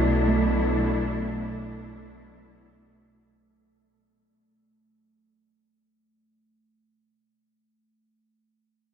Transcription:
Already playing: B1 B2 F#3 A3 D4 E4 A4
0.28 A3

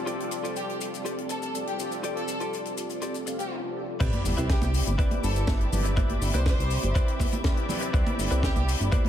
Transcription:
Already playing: G3 F4 A4 D5
0.06 C4 F4 G4 A4 D5, closed hi-hat, shaker
0.20 closed hi-hat
0.31 closed hi-hat, shaker
0.43 F4 G4 A4 D5, closed hi-hat, shaker
0.56 G4, closed hi-hat, shaker
0.69 G4, closed hi-hat
0.81 closed hi-hat, shaker
0.94 closed hi-hat, shaker
1.05 F4 G4 A4 D5, closed hi-hat, shaker
1.18 closed hi-hat
1.29 A4, muted clean electric guitar stroke, closed hi-hat, shaker
1.42 A4, muted clean electric guitar stroke, closed hi-hat, shaker
1.54 C4 F4 G4 A4 D5, closed hi-hat, shaker
1.67 G4, closed hi-hat
1.79 C4 F4 G4 A4 D5, closed hi-hat, shaker
1.92 closed hi-hat, shaker
2.03 C4 F4 G4 A4 D5, closed hi-hat, shaker
2.17 A4, closed hi-hat
2.28 closed hi-hat, shaker
2.40 F4 G4 A4 D5, closed hi-hat, shaker
2.53 closed hi-hat, shaker
2.65 closed hi-hat, shaker
2.77 closed hi-hat, shaker
2.90 closed hi-hat, shaker
3.02 F4 G4 A4 D5, closed hi-hat, shaker
3.14 closed hi-hat, shaker
3.26 C4 F4 G4 A4 F5, muted clean electric guitar stroke, closed hi-hat, shaker
3.39 G4, muted clean electric guitar stroke, closed hi-hat, shaker
3.63 C4 F4 G4 A4 D5
3.99 C2 C4 E4 G4 B4 C5 D5 E5 B5 D6, kick, closed hi-hat, crash, sub drop, shaker
4.13 closed hi-hat, high conga
4.25 G1, open hi-hat, muted conga, shaker
4.37 C2 E4 B4 C5 E5, closed hi-hat, shaker
4.50 G4, kick, snare, closed hi-hat, shaker
4.62 C2 G4, closed hi-hat, muted conga, shaker
4.74 open hi-hat, shaker
4.87 G1, closed hi-hat, high conga, shaker
4.98 E4 B4 C5 D5, kick, closed hi-hat, shaker
5.11 closed hi-hat, muted conga, high conga
5.24 G1 A4, open hi-hat, shaker
5.36 A4, closed hi-hat, shaker
5.47 E4 G4 B4 D5, kick, snare, closed hi-hat, muted conga, shaker
5.61 closed hi-hat
5.72 G1 C4 E4 G4 B4 D5, open hi-hat, low conga, shaker
5.84 muted clean electric guitar stroke, closed hi-hat, shaker
5.96 C4 E4 G4 B4 C5 D5, kick, closed hi-hat, muted conga, shaker
6.09 closed hi-hat, high conga
6.22 G1, open hi-hat, shaker
6.34 C2 E4 B4 C5 D5, closed hi-hat, muted conga, shaker
6.46 C5, kick, snare, closed hi-hat, shaker
6.59 C2, closed hi-hat, shaker
6.70 open hi-hat, shaker
6.83 G1, closed hi-hat, muted conga, high conga, shaker
6.95 E4 B4 C5 D5, kick, closed hi-hat, shaker
7.08 closed hi-hat
7.20 kick, open hi-hat, muted conga, shaker
7.33 closed hi-hat, high conga, shaker
7.44 C4 E4 G4 B4 D5, kick, snare, closed hi-hat, shaker
7.57 closed hi-hat
7.69 C4 E4 G4 B4 D5, open hi-hat, muted conga, low conga, shaker
7.81 muted clean electric guitar stroke, closed hi-hat, shaker
7.93 C2 C4 E4 G4 B4 C5 D5, kick, closed hi-hat, shaker
8.07 closed hi-hat, muted conga, high conga
8.19 G1, open hi-hat, shaker
8.31 C2 E4 B4 C5 D5, closed hi-hat, shaker
8.43 G4, kick, snare, closed hi-hat, shaker
8.56 C2 G4, closed hi-hat, muted conga, shaker
8.68 open hi-hat, shaker
8.80 G1, closed hi-hat, high conga, shaker
8.92 E4 B4 C5 D5, kick, closed hi-hat, muted conga, shaker
9.05 high conga

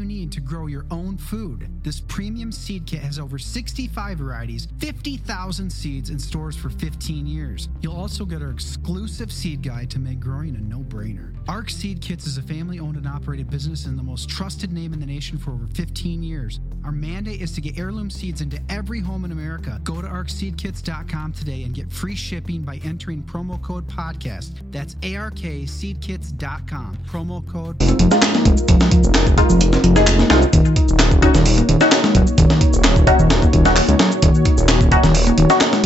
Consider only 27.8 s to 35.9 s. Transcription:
Already playing: F1 G#3 D#4 F4 A#4
27.88 C4, closed hi-hat, shaker
27.99 F1 F3, closed hi-hat
28.11 G#3 D#4 F4, snare, shaker
28.22 snare, clap, closed hi-hat, shaker
28.34 A#3, snare, shaker
28.45 F1 G#3, kick, closed hi-hat
28.57 shaker
28.68 F1 F3, kick, closed hi-hat, shaker
28.80 snare, shaker
28.91 F3, kick, closed hi-hat
29.04 F1, shaker
29.14 snare, clap, closed hi-hat, shaker
29.27 kick, shaker
29.38 G#3 D#4 F4, kick, closed hi-hat
29.50 F1 F3, shaker
29.61 closed hi-hat, shaker
29.73 C4, snare, shaker
29.84 F1 F3, closed hi-hat
29.96 G#3 D#4 G#4, snare, shaker
30.07 clap, closed hi-hat, shaker
30.19 A#3, snare, shaker
30.30 C2 G#3 D#4 F4, snare, closed hi-hat
30.42 shaker
30.53 D#1 D#3 A#3 F#4 C#5, kick, closed hi-hat, shaker
30.65 shaker
30.76 D#4, kick, closed hi-hat
30.88 D#1, shaker
30.99 snare, clap, closed hi-hat, shaker
31.11 kick, shaker
31.22 C#4 D#4 F#4, kick, closed hi-hat
31.34 D#1 D#3, snare, shaker
31.46 open hi-hat, shaker
31.58 A#3, closed hi-hat, shaker
31.69 D#1 D#3, closed hi-hat
31.81 C#4 D#4 F#4, snare, shaker
31.92 snare, clap, closed hi-hat, shaker
32.04 G#3, snare, shaker
32.15 D#1 F#3, kick, closed hi-hat
32.27 shaker
32.38 D#1 D#3, kick, closed hi-hat, shaker
32.50 snare, shaker
32.61 D#4, kick, closed hi-hat
32.73 D#1, shaker
32.84 snare, clap, closed hi-hat, shaker
32.96 kick, shaker
33.07 C#4 D#4 F#4, kick, closed hi-hat
33.19 D#1 D#3, shaker
33.30 snare, closed hi-hat, shaker
33.42 A#3, kick, shaker
33.53 D#1 D#3, kick, closed hi-hat
33.65 C#4 D#4 F#4, snare, shaker
33.76 clap, open hi-hat, shaker
33.88 C#2 G#3, closed hi-hat, shaker
33.99 F#3, snare, closed hi-hat
34.12 shaker
34.22 D#1 D#3, kick, closed hi-hat, shaker
34.35 shaker
34.45 D#4, kick, closed hi-hat
34.58 D#1, shaker
34.68 snare, clap, closed hi-hat, shaker
34.81 kick, shaker
34.92 C#4 D#4 F#4, kick, closed hi-hat
35.04 D#1 D#3, snare, shaker
35.15 open hi-hat, shaker
35.27 A#3, closed hi-hat, shaker
35.38 D#1 D#3, closed hi-hat
35.50 C#4 D#4 F#4, snare, shaker
35.61 snare, clap, closed hi-hat, shaker
35.73 G#3, snare, shaker

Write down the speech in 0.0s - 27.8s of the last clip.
need to grow your own food. This premium seed kit has over 65 varieties, 50,000 seeds, and stores for 15 years. You'll also get our exclusive seed guide to make growing a no brainer. ARC Seed Kits is a family owned and operated business and the most trusted name in the nation for over 15 years. Our mandate is to get heirloom seeds into every home in America. Go to arcseedkits.com today and get free shipping by entering promo code podcast. That's arcseedkits.com, promo code